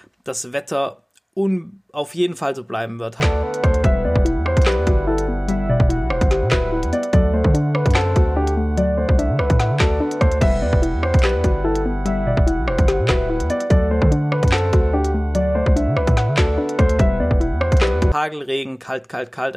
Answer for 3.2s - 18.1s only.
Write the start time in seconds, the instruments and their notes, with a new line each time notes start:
Already playing: accordion D3 A3 F#5
3.22 808-style bass D2, grand piano A4, soft synth lead D5, kick, snare, clap, closed hi-hat
3.43 soft synth lead B4
3.54 closed hi-hat
3.63 808-style bass D2, soft synth lead A4, grand piano C5, kick, cross-stick, closed hi-hat
3.74 closed hi-hat
3.83 808-style bass E1, accordion G3 E4, synth pluck G3, soft synth lead B4, grand piano E5, kick, closed hi-hat
4.05 808-style bass E2, synth pluck B3, grand piano D5
4.16 808-style bass E1, kick
4.25 synth pluck E4, closed hi-hat
4.36 808-style bass E2
4.45 grand piano C5, cross-stick
4.57 808-style bass B1, kick, closed hi-hat
4.62 closed hi-hat
4.66 synth pluck G4, grand piano B4, soft synth lead D5, snare, clap, closed hi-hat
4.72 closed hi-hat
4.77 808-style bass E2
4.87 808-style bass G1, synth pluck F#4, kick, closed hi-hat
5.07 synth pluck E4, grand piano A4
5.18 closed hi-hat
5.28 synth pluck B3
5.48 synth pluck G3, grand piano E5, soft synth lead E5, closed hi-hat
5.69 synth pluck B2, grand piano D5
5.80 808-style bass E1, kick
5.89 synth pluck E4, soft synth lead F#5, closed hi-hat
6.01 808-style bass B1
6.10 808-style bass E1, grand piano C5, cross-stick
6.21 808-style bass G1, kick, closed hi-hat
6.31 synth pluck G4, snare, closed hi-hat
6.42 808-style bass B2
6.51 808-style bass D1, synth pluck F#4, grand piano B4, soft synth lead E5, kick, snare, clap, closed hi-hat
6.72 synth pluck E4
6.83 808-style bass E2, closed hi-hat
6.93 synth pluck B3, grand piano D5, closed hi-hat
7.03 closed hi-hat
7.12 808-style bass D2, accordion D3 A3, synth pluck F#3, soft synth lead A4, grand piano D5, kick, closed hi-hat
7.33 synth pluck A3, grand piano C5
7.44 808-style bass D3, kick
7.54 synth pluck D4, closed hi-hat
7.75 grand piano B4, cross-stick
7.86 808-style bass F#2, kick, closed hi-hat
7.90 closed hi-hat
7.95 grand piano A4, soft synth lead C5, synth pluck F#5, snare, clap, closed hi-hat
8.01 closed hi-hat
8.16 808-style bass D2, synth pluck F#4, kick, closed hi-hat
8.36 synth pluck D4, grand piano G4
8.47 closed hi-hat
8.57 synth pluck A3
8.77 synth pluck F#3, grand piano D5, soft synth lead D5, closed hi-hat
8.97 synth pluck A3, grand piano C5
9.09 808-style bass C2, kick
9.18 synth pluck D4, soft synth lead E5, closed hi-hat
9.29 808-style bass D3
9.39 808-style bass C2, grand piano B4, cross-stick
9.50 808-style bass A2, kick, closed hi-hat
9.60 synth pluck F#5, snare, closed hi-hat
9.70 808-style bass D3
9.80 808-style bass D2, synth pluck F#4, grand piano A4, soft synth lead D5, kick, snare, clap, closed hi-hat
10.00 synth pluck D4, soft synth lead B4
10.11 closed hi-hat
10.21 808-style bass D2, synth pluck A3, soft synth lead A4, grand piano C5, kick, cross-stick, closed hi-hat
10.32 closed hi-hat
10.41 808-style bass E1, accordion G3 E4 F#5, synth pluck G3, soft synth lead B4, grand piano E5, kick, closed hi-hat, crash
10.62 808-style bass E2, synth pluck B3, grand piano D5
10.73 808-style bass E1, kick
10.82 synth pluck E4, closed hi-hat
10.94 808-style bass E2
11.03 grand piano C5, cross-stick
11.14 808-style bass B1, kick, closed hi-hat
11.19 closed hi-hat
11.24 synth pluck G4, grand piano B4, soft synth lead D5, snare, clap, closed hi-hat
11.29 closed hi-hat
11.35 808-style bass E2
11.44 808-style bass G1, synth pluck F#4, kick, closed hi-hat
11.65 synth pluck E4, grand piano A4
11.76 closed hi-hat
11.86 synth pluck B3
12.06 synth pluck G3, grand piano E5, soft synth lead E5, closed hi-hat
12.27 synth pluck B2, grand piano D5
12.37 808-style bass E1, kick
12.47 synth pluck E4, soft synth lead F#5, closed hi-hat
12.58 808-style bass B1
12.68 808-style bass E1, grand piano C5, cross-stick
12.79 808-style bass G1, kick, closed hi-hat
12.88 synth pluck G4, snare, closed hi-hat
12.99 808-style bass B2
13.09 808-style bass D1, synth pluck F#4, grand piano B4, soft synth lead E5, kick, snare, clap, closed hi-hat
13.30 synth pluck E4
13.40 808-style bass E2, closed hi-hat
13.50 synth pluck B3, grand piano D5, closed hi-hat
13.61 closed hi-hat
13.70 808-style bass D2, accordion D3 A3, synth pluck F#3, soft synth lead A4, grand piano D5, kick, closed hi-hat
13.91 synth pluck A3, grand piano C5
14.02 808-style bass D3, kick
14.12 synth pluck D4, closed hi-hat
14.32 grand piano B4, cross-stick
14.43 808-style bass F#2, kick, closed hi-hat
14.48 closed hi-hat
14.52 grand piano A4, soft synth lead C5, synth pluck F#5, snare, clap, closed hi-hat
14.58 closed hi-hat
14.73 808-style bass D2, synth pluck F#4, kick, closed hi-hat
14.93 synth pluck D4, grand piano G4
15.05 closed hi-hat
15.14 synth pluck A3
15.35 synth pluck F#3, grand piano D5, soft synth lead D5, closed hi-hat
15.55 synth pluck A3, grand piano C5
15.66 808-style bass C2, kick
15.76 synth pluck D4, soft synth lead E5, closed hi-hat
15.87 808-style bass D3
15.96 808-style bass C2, grand piano B4, cross-stick
16.07 808-style bass A2, kick, closed hi-hat
16.17 synth pluck F#5, snare, closed hi-hat
16.28 808-style bass D3
16.37 808-style bass D2, synth pluck F#4, grand piano A4, soft synth lead D5, kick, snare, clap, closed hi-hat
16.58 synth pluck D4, soft synth lead B4
16.69 closed hi-hat
16.78 808-style bass D2, synth pluck A3, soft synth lead A4, grand piano C5, kick, cross-stick, closed hi-hat
16.89 closed hi-hat
16.98 808-style bass E1, accordion G3 E4, synth pluck G3, soft synth lead B4, grand piano E5, kick, closed hi-hat
17.19 808-style bass E2, synth pluck B3, grand piano D5
17.31 808-style bass E1, kick
17.40 synth pluck E4, closed hi-hat
17.51 808-style bass E2
17.60 grand piano C5, cross-stick
17.72 808-style bass B1, kick, closed hi-hat
17.77 closed hi-hat
17.81 synth pluck G4, grand piano B4, soft synth lead D5, snare, clap, closed hi-hat
17.87 closed hi-hat
17.92 808-style bass E2
18.02 808-style bass G1, synth pluck F#4, kick, closed hi-hat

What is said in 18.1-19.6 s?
Hagelregen, kalt, kalt, kalt.